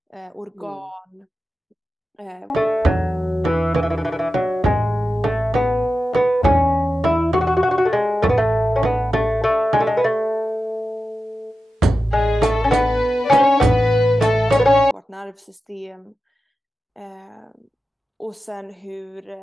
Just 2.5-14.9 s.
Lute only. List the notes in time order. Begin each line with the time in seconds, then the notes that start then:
2.56 A3
2.86 F#3
3.46 E3
3.75 E3
3.83 E3
3.90 E3
3.98 E3
4.05 E3
4.12 E3
4.19 E3
4.34 F#3
4.66 G#3
5.24 A3
5.55 B3
6.15 B3
6.44 C#4
7.04 E4
7.34 F#4
7.41 F#4
7.47 F#4
7.57 F#4
7.63 F#4
7.71 F#4
7.78 F#4
7.85 A3
7.93 G#3
8.22 A3
8.29 B3
8.38 A3
8.76 C#4
8.85 B3
9.14 A3
9.44 A3
9.73 G#3
9.80 A3
9.87 G#3
9.97 B3
10.04 A3
12.13 G#3
12.42 A3
12.64 C#4
12.71 B3
13.30 C#4
13.60 B3
14.21 A3
14.51 C#4
14.60 B3
14.66 C#4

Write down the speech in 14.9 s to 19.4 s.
vårt nervsystem. och sen hur